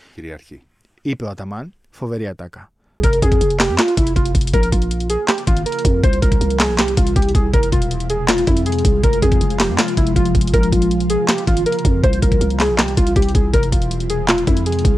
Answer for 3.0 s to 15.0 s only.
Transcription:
3.03 808-style bass F1, synth keys A#4, kick, closed hi-hat
3.13 closed hi-hat
3.22 808-style bass F2, synth keys G#4, kick, closed hi-hat
3.32 kick, closed hi-hat
3.41 808-style bass F1, closed hi-hat
3.50 closed hi-hat
3.60 synth keys G4, snare, clap, open hi-hat
3.69 808-style bass F2
3.79 synth keys F4, snare, clap, closed hi-hat
3.88 closed hi-hat
3.97 808-style bass F1, synth keys E4, kick, closed hi-hat
4.07 closed hi-hat
4.16 808-style bass F1, synth keys F4, kick, closed hi-hat
4.26 closed hi-hat
4.35 808-style bass F1, kick, closed hi-hat
4.41 closed hi-hat
4.47 closed hi-hat
4.53 808-style bass A#1, ambient pad C#3 F3 A#3 F4, synth keys A#4, kick, closed hi-hat
4.63 closed hi-hat
4.72 808-style bass A#1, synth keys F4, kick, closed hi-hat
4.82 closed hi-hat
4.91 closed hi-hat
5.00 closed hi-hat
5.10 synth keys G#4, closed hi-hat
5.28 synth keys G4, snare, clap, closed hi-hat
5.38 closed hi-hat
5.47 808-style bass G#1, synth keys F4, kick, closed hi-hat
5.57 closed hi-hat
5.66 synth keys A#4, closed hi-hat
5.72 closed hi-hat
5.79 closed hi-hat
5.85 808-style bass F2, kick, closed hi-hat
6.03 808-style bass C2, ambient pad C3 E3 G3 E4, synth keys C5, kick, closed hi-hat
6.13 closed hi-hat
6.22 808-style bass C2, synth keys A#4, kick, closed hi-hat
6.32 kick, closed hi-hat
6.41 808-style bass C2, closed hi-hat
6.50 closed hi-hat
6.60 synth keys G#4, snare, clap, open hi-hat
6.69 808-style bass A#1
6.78 synth keys G4, snare, clap, closed hi-hat
6.83 808-style bass C2
6.88 closed hi-hat
6.97 808-style bass C2, synth keys F4, kick, closed hi-hat
7.07 closed hi-hat
7.16 808-style bass C2, synth keys G4, kick, closed hi-hat
7.22 closed hi-hat
7.29 closed hi-hat
7.35 808-style bass C2, synth keys G#4, kick, closed hi-hat
7.53 808-style bass F1, ambient pad F3 G#3 F4, synth keys A#4, kick, closed hi-hat
7.63 closed hi-hat
7.72 808-style bass E1, synth keys F4, kick, closed hi-hat
7.82 closed hi-hat
7.91 closed hi-hat
8.00 closed hi-hat
8.10 synth keys G#4, closed hi-hat
8.28 synth keys F4, snare, clap, closed hi-hat
8.38 closed hi-hat
8.47 808-style bass F2, synth keys E4, kick, closed hi-hat
8.57 closed hi-hat
8.66 synth keys G#4, closed hi-hat
8.72 closed hi-hat
8.79 closed hi-hat
8.85 808-style bass C2, kick, closed hi-hat
9.04 808-style bass F1, synth keys A#4, kick, closed hi-hat
9.13 closed hi-hat
9.22 808-style bass F2, synth keys G#4, kick, closed hi-hat
9.32 kick, closed hi-hat
9.41 808-style bass F1, closed hi-hat
9.50 closed hi-hat
9.60 synth keys G4, snare, clap, open hi-hat
9.69 808-style bass F2
9.78 synth keys F4, snare, clap, closed hi-hat
9.88 closed hi-hat
9.97 808-style bass F1, synth keys E4, kick, closed hi-hat
10.07 closed hi-hat
10.16 808-style bass F1, synth keys F4, kick, closed hi-hat
10.25 closed hi-hat
10.35 808-style bass F1, kick, closed hi-hat
10.41 closed hi-hat
10.47 closed hi-hat
10.53 808-style bass A#1, ambient pad C#3 A#3 F4, synth keys A#4, kick, closed hi-hat
10.63 closed hi-hat
10.72 808-style bass A#1, synth keys F4, kick, closed hi-hat
10.82 closed hi-hat
10.91 closed hi-hat
11.00 closed hi-hat
11.10 synth keys G#4, closed hi-hat
11.29 synth keys G4, snare, clap, closed hi-hat
11.38 closed hi-hat
11.47 808-style bass G#1, synth keys F4, kick, closed hi-hat
11.57 closed hi-hat
11.66 synth keys A#4, closed hi-hat
11.72 closed hi-hat
11.79 closed hi-hat
11.85 808-style bass F2, kick, closed hi-hat
12.03 808-style bass C2, ambient pad C3 E3 G3 E4, synth keys C5, kick, closed hi-hat
12.13 closed hi-hat
12.22 808-style bass C2, synth keys A#4, kick, closed hi-hat
12.32 kick, closed hi-hat
12.41 808-style bass C2, closed hi-hat
12.50 closed hi-hat
12.60 synth keys G#4, snare, clap, open hi-hat
12.69 808-style bass A#1
12.79 synth keys G4, snare, clap, closed hi-hat
12.83 808-style bass C2
12.88 closed hi-hat
12.97 808-style bass C2, synth keys F4, kick, closed hi-hat
13.07 closed hi-hat
13.16 808-style bass C2, synth keys G4, kick, closed hi-hat
13.22 closed hi-hat
13.29 closed hi-hat
13.35 808-style bass C2, synth keys G#4, kick, closed hi-hat
13.53 808-style bass F1, ambient pad F3 G#3 F4, synth keys A#4, kick, closed hi-hat
13.63 closed hi-hat
13.72 808-style bass E1, synth keys F4, kick, closed hi-hat
13.82 closed hi-hat
13.91 closed hi-hat
14.00 closed hi-hat
14.10 synth keys G#4, closed hi-hat
14.28 synth keys F4, snare, clap, closed hi-hat
14.38 closed hi-hat
14.47 808-style bass F2, synth keys E4, kick, closed hi-hat
14.57 closed hi-hat
14.66 synth keys G#4, closed hi-hat
14.72 closed hi-hat
14.79 closed hi-hat
14.85 808-style bass C2, kick, closed hi-hat

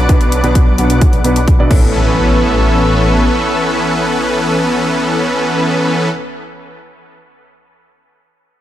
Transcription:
Already playing: analog synth pad B4 D5 F#5 D6
0.09 detuned saw bass B1, felt piano B2 B3 D4 F#4 B4, supersaw synth F#3 B3 D4 B4 D5, kick, closed hi-hat
0.21 closed hi-hat
0.32 closed hi-hat
0.43 detuned saw bass B1, felt piano B2 B3 D4 F#4 B4, supersaw synth F#3 B3 D4 B4 D5, closed hi-hat
0.55 kick, closed hi-hat
0.78 detuned saw bass B1, felt piano B2 B3 D4 F#4 B4, supersaw synth F#3 B3 D4 B4 F#5, closed hi-hat
0.90 closed hi-hat
1.01 kick, closed hi-hat
1.13 closed hi-hat
1.24 detuned saw bass B1, felt piano B2 B3 D4 F#4 B4, supersaw synth F#3 B3 D4 B4 F#5, closed hi-hat
1.36 closed hi-hat
1.48 kick, closed hi-hat
1.59 detuned saw bass B1, felt piano B2 B3 D4 F#4 D5, supersaw synth F#3 B3 D4 B4 E5
1.69 detuned saw bass A1, supersaw synth E3 B3 C#4 A4 B4, felt piano B3 C#4 E4 A4, analog synth pad B3 A4 C#5 E5, kick, crash, impact

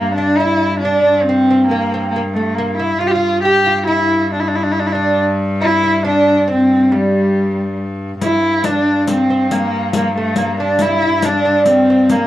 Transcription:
Already playing: viola da gamba G2, cello A#3, lute A#3
0.15 cello D4, lute D4
0.37 cello E4, lute E4
0.80 cello D4
0.85 lute D4
1.23 cello C4
1.29 lute C4
1.50 lute C4
1.67 cello A#3
1.71 lute A#3
1.94 lute C4
2.11 cello A#3
2.16 lute A#3
2.34 cello A3, lute A3
2.55 cello A#3, lute A#3
2.77 cello E4, lute E4
2.99 viola da gamba G2, cello F4, lute F4
3.07 cello F4 G4
3.16 lute F4
3.43 cello G4, lute G4
3.66 lute F4
3.87 cello E4, lute E4
4.33 cello D4
4.40 cello E4
4.48 cello D4
4.55 cello E4
4.63 cello D4
4.72 cello E4
4.79 cello D4
4.87 cello E4
4.93 cello D4, lute D4
5.62 cello E4, lute E4
5.84 lute E4
6.05 lute D4, cello D4
6.48 lute C4, cello C4
6.92 lute G3, cello G3
8.19 viola da gamba G2, cello E4, lute E4, riq
8.64 cello D4, lute D4, riq
9.07 cello C4, lute C4, riq
9.30 lute C4
9.51 lute A#3, cello A#3, riq
9.93 cello A#3, lute A#3, riq
10.16 cello A3, lute A3
10.36 cello A#3, lute A#3, riq
10.60 cello D4, lute D4
10.79 cello E4, lute E4, riq
11.02 lute E4
11.22 lute D4, cello D4, riq
11.45 lute D4
11.66 lute C4, cello C4, riq
11.90 lute C4
12.10 cello A#3, lute A#3, riq

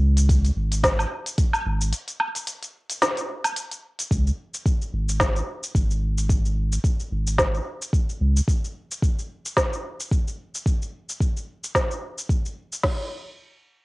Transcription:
Already playing: sub bass C#2
0.17 closed hi-hat, shaker
0.29 kick, closed hi-hat, shaker
0.45 closed hi-hat, shaker
0.56 sub bass G#1
0.72 closed hi-hat, shaker
0.84 kick, snare, closed hi-hat, shaker
0.99 low woodblock, shaker
1.26 closed hi-hat, shaker
1.38 kick, closed hi-hat, shaker
1.53 low woodblock, shaker
1.66 sub bass G#1
1.81 shaker
1.93 closed hi-hat, shaker
2.08 closed hi-hat, shaker
2.20 low woodblock
2.35 closed hi-hat, shaker
2.47 closed hi-hat, shaker
2.63 closed hi-hat, shaker
2.90 closed hi-hat, shaker
3.02 snare, closed hi-hat, shaker
3.17 closed hi-hat, shaker
3.44 closed hi-hat, low woodblock, shaker
3.56 closed hi-hat, shaker
3.71 closed hi-hat, shaker
3.99 closed hi-hat, shaker
4.11 sub bass C#2, kick, shaker
4.27 shaker
4.54 shaker
4.66 kick, shaker
4.82 shaker
4.93 sub bass G#1
5.09 shaker
5.20 kick, snare, shaker
5.36 shaker
5.63 shaker
5.75 sub bass G#1, kick, shaker
5.91 shaker
6.18 shaker
6.29 kick, shaker
6.45 shaker
6.72 shaker
6.84 kick, shaker
7.00 shaker
7.11 sub bass G#1
7.27 shaker
7.38 kick, snare, shaker
7.55 shaker
7.82 shaker
7.93 kick, shaker
8.09 shaker
8.21 sub bass C#2
8.37 shaker
8.48 kick, shaker
8.64 shaker
8.91 shaker
9.02 kick, shaker
9.19 shaker
9.46 shaker
9.57 kick, snare, shaker
9.73 shaker
10.00 shaker
10.11 kick, shaker
10.28 shaker
10.55 shaker
10.66 kick, shaker
10.82 shaker
11.09 shaker
11.20 kick, shaker
11.37 shaker
11.64 shaker
11.75 kick, snare, shaker
11.91 shaker
12.18 shaker
12.29 kick, shaker
12.45 shaker
12.73 shaker
12.83 kick, snare, crash

